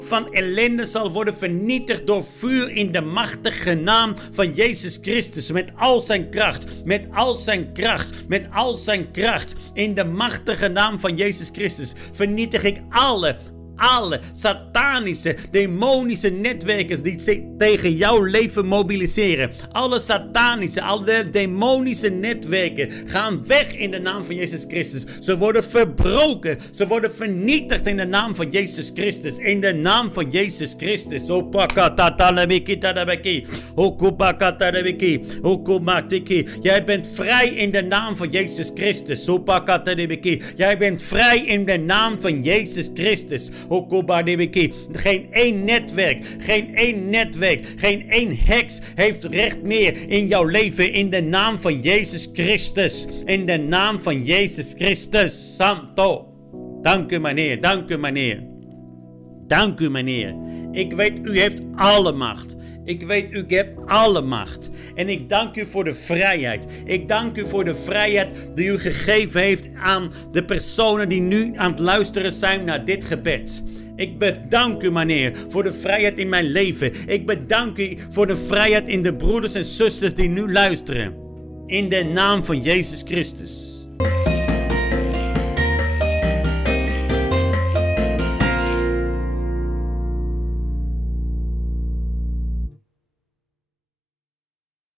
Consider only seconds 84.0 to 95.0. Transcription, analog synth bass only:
Already playing: F2
84.26 C2
84.48 A#1
85.57 D#2
86.23 C2
87.31 F2
87.97 A#1
88.40 A#1

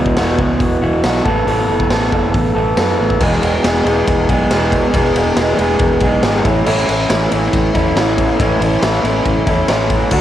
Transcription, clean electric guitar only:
Already playing: E2 B2 E3 B3 E4 F#4
0.16 E2 B2 E3 B3 E4 F#4
0.38 E3 B3 E4 F#4
0.82 E3 B3 E4 F#4
1.04 E3 B3 E4 F#4
1.25 A2 E3 A3 B3 A4
1.46 A2 E3 A3 B3 A4
1.68 A3 B3 A4
1.90 A2 E3 A3 B3 A4
2.12 A3 B3 A4
2.55 A3 B3 A4
2.77 E3 A3 B3 A4
3.20 E2 B2 E3 G#3 B3 G#4
3.42 E3 G#3 B3 G#4
3.63 E3 G#3 B3 G#4
3.85 E3 G#3 B3 G#4
4.29 E3 G#3 B3 G#4
4.51 E2 B2 E3 G#3 B3 G#4
4.94 E2 B2 E3 G#3 B3 G#4
5.16 E3 G#3 B3 G#4
5.37 E3 G#3 B3 G#4
5.59 E3 G#3 B3 G#4
6.02 E3 G#3 B3 G#4
6.23 E2 B2 E3 G#3 B3 G#4
6.45 A2 E3 A3 C#4 E4
6.65 A2 E3 A3 C#4 E4
6.87 A3 C#4 E4
7.09 E3 A3 C#4 E4
7.31 A3 C#4 E4
7.74 A3 C#4 E4
7.97 A2 E3 A3 C#4 E4
8.40 A2 E3 A3 C#4 E4
8.61 A3 C#4 E4
8.82 E3 A3 C#4 E4
9.05 A3 C#4 E4
9.47 A3 C#4 E4
9.69 A2 E3 A3 C#4 E4
10.11 D3 A3 D4 F#4

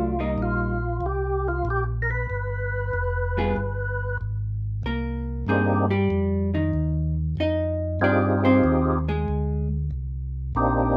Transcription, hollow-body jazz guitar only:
Already playing: F#3 A3 D4
0.19 G3 A#3 D#4
3.37 G3 B3 F4 G#4
4.86 A#3 A#4
5.49 A#3 G#4
5.91 G3 G4
6.55 D#3 D#4
7.40 D#4 D#5
8.04 D4 D5
8.45 C4 C5
9.08 G#3 G#4

